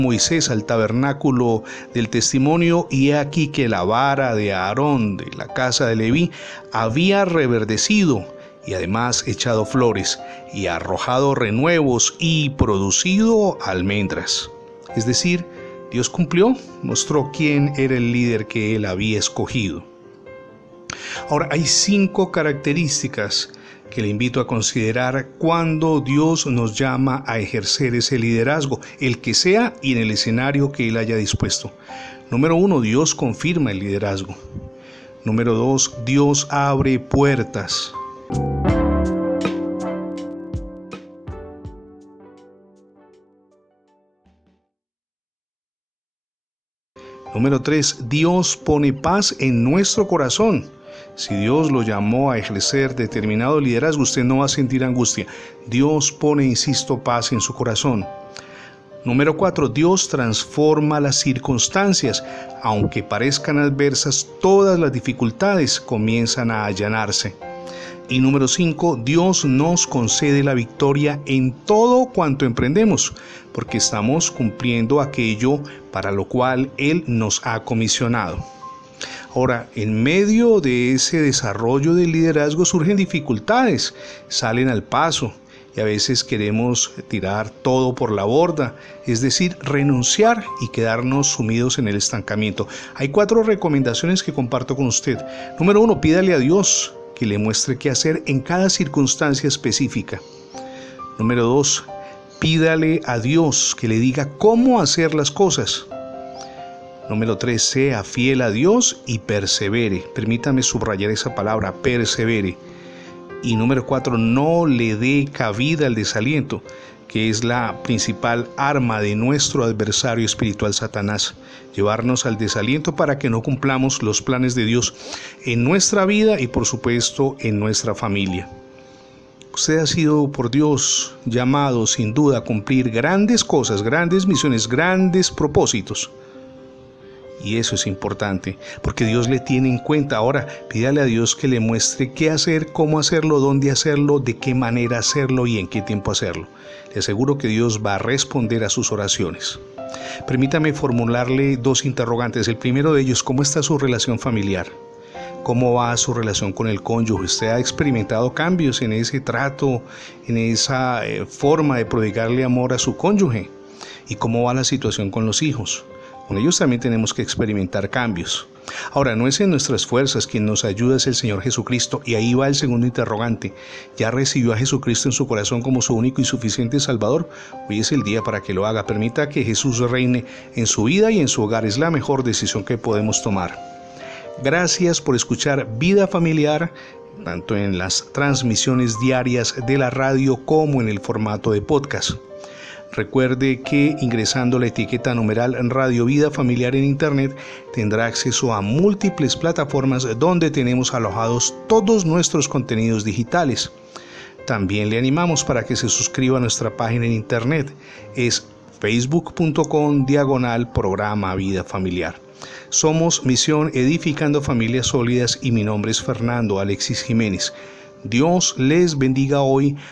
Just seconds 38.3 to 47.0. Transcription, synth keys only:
Already playing: G3 C4 D4 A#4 B4 F#5
38.65 F#3 D4 E4
38.70 C5
39.82 F#3 D4 E4
39.87 C5
41.27 G3 D4 F#4
41.32 A4
42.20 G3 D4 F#4
42.25 B4
42.95 G3 D4 F#4
43.01 A4
43.51 D5
43.70 F#5
43.88 A5
44.25 G5

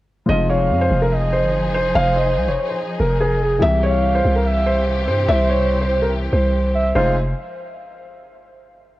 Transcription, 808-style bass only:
0.29 F1
0.70 F2
0.91 F1
1.44 G1
1.70 F1
1.95 F1
2.37 C2
2.48 F1
2.99 F1
3.62 C2
4.24 C2
5.08 G2
5.29 C2
6.33 C2
6.95 F1

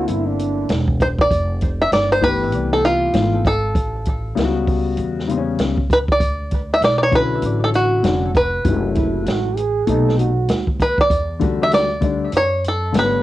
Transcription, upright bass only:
0.09 G1
0.70 E1
1.31 F1
1.92 G1
2.53 C2
3.14 G#1
3.75 A1
4.37 C#2
4.98 E2
5.59 C#2
6.20 D2
6.81 B1
7.42 A1
8.04 F1
8.65 F#1
9.26 A1
9.87 B1
10.48 D#2
11.10 E2
11.72 D2
12.33 F#2
12.94 G#1

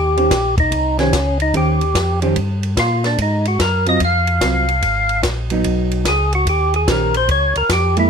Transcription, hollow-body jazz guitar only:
0.17 D#3 C#4 G4 C5
0.98 D#3 C#4 G4 C5
1.54 D#3 C#4 G4 C5
2.22 D#3 C#4 G4 C5
3.86 F#3 C4 F4
4.41 F#3 C4 F4
5.51 F#3 B3 D#4
6.88 D#3 C#4 G4 C5
7.97 G#3 A#3 E4

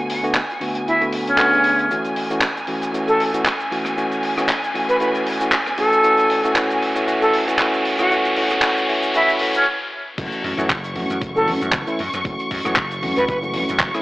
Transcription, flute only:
0.87 E4
1.27 C#4
3.08 A4
4.89 B4
5.01 B4
5.78 A4
7.21 A4
7.99 F#4
9.15 E4
9.55 C#4
11.36 A4
13.17 B4
13.28 B4

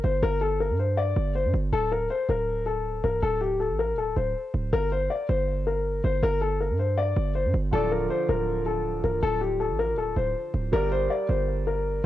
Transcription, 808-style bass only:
0.04 G1
0.23 G1
0.70 G2
1.16 G1
1.45 G2
1.54 G1
1.73 D1
2.29 D1
3.04 C1
3.23 D1
3.70 A1
3.93 D1
4.16 D1
4.54 D1
4.73 G1
5.29 G1
6.04 G1
6.23 G1
6.70 G2
7.17 G1
7.45 G2
7.54 G1
7.73 D1
8.29 D1
9.04 C1
9.23 D1
9.70 A1
9.93 D1
10.16 D1
10.54 D1
10.73 G1
11.29 G1

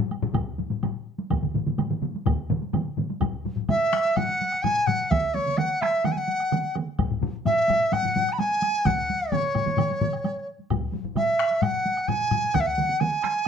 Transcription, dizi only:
3.69 E5
4.16 F#5
4.63 G#5
4.87 F#5
5.11 E5
5.34 C#5
5.58 F#5
5.81 E5
6.05 F#5
6.12 G#5
6.17 F#5
7.46 E5
7.92 F#5
8.33 B5
8.39 G#5
8.86 F#5
9.32 C#5
11.17 E5
11.62 F#5
12.08 G#5
12.54 F#5
12.60 E5
12.67 F#5
13.00 G#5

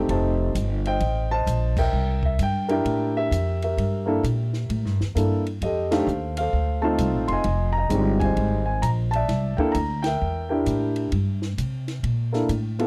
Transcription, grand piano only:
Already playing: A3 C4 D#4 G4
0.10 C5 D#5 A5
0.87 C5 D#5 G5
1.31 C5 D#5 A5
1.78 A#4 E5 G5
2.25 E5
2.43 G5
2.69 D4 E4 G4 A#4 E5 G5
3.17 G4 A#4 E5
3.64 G4 A#4 E5
4.06 A#3 D4 E4 A4
5.15 A#3 D4 E4 A4
5.63 G4 A4 D#5
5.91 A3 D4 D#4 G4 A4 C5 F5
6.38 A4 C5 F5
6.82 A3 C4 D#4 F4 A5
6.86 C5 D#5
7.28 C6
7.32 D#5 G#5
7.72 A#5
7.78 D#5
7.89 G3 G#3 C4 D#4
8.20 G#5
8.24 C5 D#5
8.66 G#5
8.82 A#5
9.11 A5
9.16 D5 E5
9.57 A#3 D4 E4 A4 G5
9.72 A#5
10.02 A#4 G5
10.07 E5
10.49 D4 E4 G4 A#4 G5
10.53 E5
12.32 A#3 D4 E4 A4
12.79 B3 E4 F4 A4

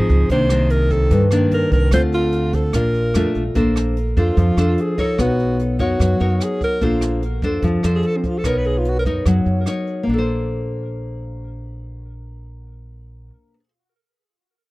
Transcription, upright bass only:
0.09 C#2
0.30 C2
1.11 G2
1.51 G2
1.71 C2
1.92 D2
2.73 A#1
3.15 F2
3.35 A#1
3.55 A#1
4.17 F2
4.37 F2
4.57 F2
5.18 B1
5.79 F#2
6.00 F#2
6.21 F#2
6.81 A#1
7.42 F2
7.63 F2
7.84 F2
8.44 B1
9.05 F#2
9.26 F#2
9.46 F#2
10.07 A#1

